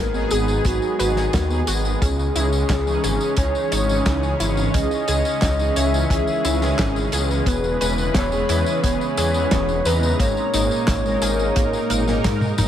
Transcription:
Already playing: detuned saw bass G#1, analog synth pad D#3 G#3 B3 G#4, synth arpeggio sound B3, soft synth lead A#4
0.14 analog polysynth F#3 B3 D#4 G#4, tambourine
0.31 detuned saw bass G#1, synth arpeggio sound G#4, soft synth lead G#4, closed hi-hat, tambourine
0.48 tambourine
0.65 detuned saw bass G#1, analog polysynth F#3 B3 D#4 G#4, synth arpeggio sound B3, soft synth lead F#4, kick, closed hi-hat, tambourine
0.82 tambourine
0.99 detuned saw bass G#1, analog polysynth F#3 B3 D#4 G#4, soft synth lead F#4, synth arpeggio sound B4, closed hi-hat, tambourine
1.16 analog polysynth F#3 B3 D#4 G#4, snare, tambourine
1.33 detuned saw bass D#2, synth arpeggio sound B3, kick, snare, closed hi-hat, tambourine
1.50 analog polysynth F#3 B3 D#4 G#4, tambourine
1.67 detuned saw bass G#1, synth arpeggio sound F#4, closed hi-hat, tambourine
1.85 tambourine
2.02 detuned saw bass C#2, analog synth pad C#3 C#4, synth arpeggio sound C#4, soft synth lead G#4, kick, closed hi-hat, tambourine
2.19 tambourine
2.36 detuned saw bass C#2, analog polysynth E3 C#4 D#4 G#4, synth arpeggio sound E4, closed hi-hat, tambourine
2.52 tambourine
2.69 detuned saw bass C#2, synth arpeggio sound C#4, kick, snare, clap, closed hi-hat, tambourine
2.87 analog polysynth E3 C#4 D#4 G#4, tambourine
3.04 detuned saw bass G#1, synth arpeggio sound G#4, closed hi-hat, tambourine
3.21 tambourine
3.37 detuned saw bass C#2, analog polysynth E3 C#4 D#4 G#4, synth arpeggio sound C#4, soft synth lead C#5, kick, closed hi-hat, tambourine
3.55 tambourine
3.72 detuned saw bass G#1, synth arpeggio sound C#5, closed hi-hat, tambourine
3.89 analog polysynth E3 C#4 D#4 G#4, tambourine
4.06 detuned saw bass C#2, synth arpeggio sound C#4, kick, snare, clap, closed hi-hat, tambourine
4.23 tambourine
4.40 detuned saw bass G#1, analog polysynth E3 C#4 D#4 G#4, synth arpeggio sound E4, closed hi-hat, tambourine
4.57 tambourine
4.74 detuned saw bass C#2, synth arpeggio sound C#4, soft synth lead D#5, kick, closed hi-hat, tambourine
4.91 tambourine
5.08 detuned saw bass C#2, analog polysynth E3 C#4 D#4 G#4, synth arpeggio sound G#4, closed hi-hat, tambourine
5.25 tambourine
5.42 detuned saw bass C#2, synth arpeggio sound C#4, kick, snare, clap, closed hi-hat, tambourine
5.59 analog polysynth E3 C#4 D#4 G#4, tambourine
5.76 detuned saw bass C#2, synth arpeggio sound C#5, soft synth lead E5, closed hi-hat, tambourine
5.94 tambourine
6.10 detuned saw bass C#2, analog polysynth D#3 E3 C#4 G#4, synth arpeggio sound C#4, kick, closed hi-hat, tambourine
6.27 tambourine
6.45 detuned saw bass C#2, synth arpeggio sound E4, closed hi-hat, tambourine
6.61 analog polysynth D#3 E3 C#4 G#4, snare, tambourine
6.78 detuned saw bass G#1, synth arpeggio sound C#4, kick, snare, clap, closed hi-hat, tambourine
6.96 tambourine
7.12 detuned saw bass C#2, analog polysynth E3 B3 C#4 G#4, synth arpeggio sound G#4, closed hi-hat, tambourine
7.31 tambourine
7.46 detuned saw bass E1, analog synth pad E3 B4, synth arpeggio sound B3, soft synth lead B4, kick, closed hi-hat, tambourine
7.64 tambourine
7.81 detuned saw bass E1, analog polysynth E3 B3 C#4 G#4, synth arpeggio sound B4, soft synth lead B4, closed hi-hat, tambourine
7.98 tambourine
8.14 detuned saw bass E1, synth arpeggio sound B3, soft synth lead C#5, kick, snare, clap, closed hi-hat, tambourine
8.32 analog polysynth E3 B3 C#4 G#4, tambourine
8.49 detuned saw bass E2, synth arpeggio sound E4, closed hi-hat, tambourine
8.66 tambourine
8.83 detuned saw bass E1, analog polysynth E3 B3 C#4 G#4, synth arpeggio sound B3, soft synth lead C#5, kick, closed hi-hat, tambourine
9.01 tambourine
9.17 detuned saw bass E2, synth arpeggio sound G#4, closed hi-hat, tambourine
9.34 analog polysynth E3 B3 C#4 G#4, tambourine
9.51 detuned saw bass E1, synth arpeggio sound B3, kick, snare, clap, closed hi-hat, tambourine
9.69 tambourine
9.85 detuned saw bass E2, analog polysynth G#3 C4 D#4 A#5, synth arpeggio sound B4, soft synth lead B4, closed hi-hat, tambourine
10.03 tambourine
10.20 detuned saw bass G#1, analog synth pad A#2 A#3 D#4, synth arpeggio sound A#3, soft synth lead C#5, kick, closed hi-hat, tambourine
10.37 tambourine
10.54 detuned saw bass G#1, analog polysynth G#3 C4 D#4 A#4, synth arpeggio sound D#4, closed hi-hat, tambourine
10.71 tambourine
10.87 detuned saw bass G#1, synth arpeggio sound A#3, kick, snare, clap, closed hi-hat, tambourine
11.05 analog polysynth G#3 A#3 D#4 A#4, tambourine
11.22 detuned saw bass G#1, synth arpeggio sound G#4, closed hi-hat, tambourine
11.39 tambourine
11.56 detuned saw bass G#1, analog polysynth G#3 A#3 D#4 A#4, synth arpeggio sound A#3, kick, closed hi-hat, tambourine
11.73 tambourine
11.90 detuned saw bass G#1, synth arpeggio sound A#4, closed hi-hat, tambourine
12.07 analog polysynth G#3 A#3 D#4 A#4, snare, tambourine
12.24 detuned saw bass G#2, synth arpeggio sound A#3, kick, snare, clap, closed hi-hat, high tom, tambourine
12.41 high tom, tambourine
12.58 detuned saw bass G#1, analog polysynth F#3 C#4 D#4 A#4, synth arpeggio sound D#4, closed hi-hat, mid tom, tambourine

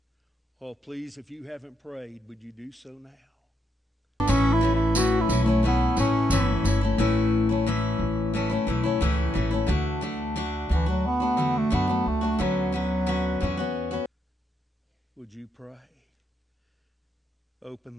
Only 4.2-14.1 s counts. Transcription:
Already playing: bass clarinet D4
4.27 upright bass A1, steel-string acoustic guitar A2 E3 A3 C#4 E4, bass clarinet C#4, tambourine
4.53 bass clarinet E4
4.61 steel-string acoustic guitar E3 A3 C#4 E4
4.75 bass clarinet E4
4.95 steel-string acoustic guitar A2 E3 A3 C#4 E4, bass clarinet F#4, tambourine
5.21 bass clarinet E4
5.29 upright bass B1, steel-string acoustic guitar E3 A3 C#4 E4, tambourine
5.44 bass clarinet A3, steel-string acoustic guitar C#4 E4
5.49 steel-string acoustic guitar A3
5.63 steel-string acoustic guitar E3 A3 C#4 E4, bass clarinet B3
5.96 upright bass A1, steel-string acoustic guitar E3 A3 C#4 E4, bass clarinet C#4, tambourine
6.30 upright bass G1, steel-string acoustic guitar A2 E3 A3 C#4 E4, tambourine
6.64 upright bass G1, steel-string acoustic guitar E3 A3 C#4 E4, tambourine
6.81 steel-string acoustic guitar A3 C#4 E4
6.98 upright bass A1, steel-string acoustic guitar A2 E3 A3 C#4 E4
7.49 steel-string acoustic guitar A3 C#4 E4
7.66 steel-string acoustic guitar A2 E3 A3 C#4 E4
7.99 upright bass A1
8.34 steel-string acoustic guitar E3 A3 C#4 E4
8.50 steel-string acoustic guitar A3 C#4 E4
8.67 upright bass B1, steel-string acoustic guitar E3 A3 C#4 E4
8.83 steel-string acoustic guitar A3 C#4 E4
9.01 upright bass C#2, steel-string acoustic guitar A2 E3 A3 C#4 E4
9.34 upright bass A1, steel-string acoustic guitar E3 A3 C#4 E4
9.51 steel-string acoustic guitar A3 C#4 E4
9.67 upright bass D2, steel-string acoustic guitar D3 A3 D4 F#4
10.01 steel-string acoustic guitar D3 A3 D4 F#4
10.36 steel-string acoustic guitar D3 A3 D4 F#4
10.69 upright bass D2, steel-string acoustic guitar D3 A3 D4 F#4, bass clarinet E3
10.86 bass clarinet F#3, steel-string acoustic guitar A3 D4 F#4
11.07 bass clarinet B3
11.20 steel-string acoustic guitar A3 D4 F#4
11.37 upright bass E2, steel-string acoustic guitar D3 A3 D4 F#4
11.58 bass clarinet A3
11.70 upright bass F#2, steel-string acoustic guitar D3 A3 D4 F#4, bass clarinet B3
11.87 steel-string acoustic guitar A3 D4 F#4
12.06 upright bass C#2, bass clarinet A3
12.21 steel-string acoustic guitar A3 D4 F#4
12.39 upright bass D2, steel-string acoustic guitar D3 B3 C#4 F#4, bass clarinet F#3
12.72 steel-string acoustic guitar D3 B3 C#4 F#4, bass clarinet F#3
13.06 steel-string acoustic guitar D3 B3 C#4 F#4
13.40 upright bass E2, steel-string acoustic guitar D3 B3 C#4 F#4
13.57 steel-string acoustic guitar B3 C#4 F#4
13.91 steel-string acoustic guitar B3 C#4 F#4

